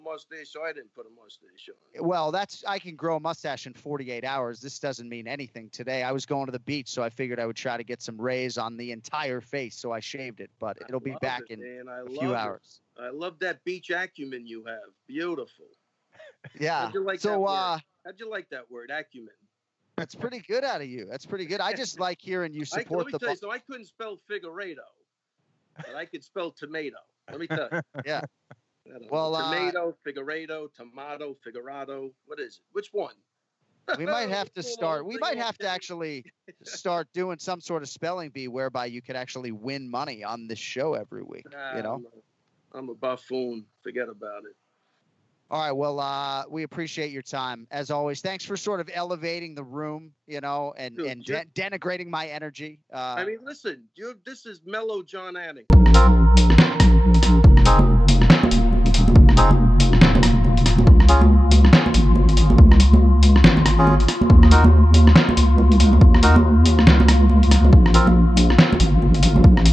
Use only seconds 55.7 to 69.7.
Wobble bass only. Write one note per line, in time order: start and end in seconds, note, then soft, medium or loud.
55.73 56.57 A#1 loud
56.80 57.43 A#1 loud
57.44 58.29 F1 medium
58.51 59.14 D#1 loud
59.16 60.00 F1 medium
60.01 60.86 D#1 loud
60.87 61.71 C#2 medium
61.94 62.57 G#1 loud
62.58 63.43 C#2 loud
63.44 64.07 G#1 loud
64.30 65.14 D#2 medium
65.37 66.00 C#2 loud
66.01 66.86 D#2 medium
66.87 67.71 C#2 loud
67.73 68.57 A#1 loud
68.80 69.43 G#1 loud
69.44 69.73 A#1 medium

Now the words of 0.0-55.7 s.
mustache, so I didn't put a mustache on. Well, that's I can grow a mustache in 48 hours. This doesn't mean anything today. I was going to the beach, so I figured I would try to get some rays on the entire face, so I shaved it. But it'll be back it, in man. I a few it. hours. I love that beach acumen you have. Beautiful. Yeah. How'd you like that so word? uh, How'd you like that word, acumen? That's pretty good out of you. That's pretty good. I just like hearing you support I, let me the. tell you, so I couldn't spell figueredo, but I could spell tomato. Let me tell you. yeah. I don't know. Well, uh, tomato, figueredo, tomato, figurado. What is it? Which one? we might have to start. We might have to actually start doing some sort of spelling bee whereby you could actually win money on this show every week. Nah, You know. I'm a- I'm a buffoon. Forget about it. All right. Well, uh, we appreciate your time as always. Thanks for sort of elevating the room, you know, and Dude, and you- de- denigrating my energy. Uh, I mean, listen, you this is mellow John Anik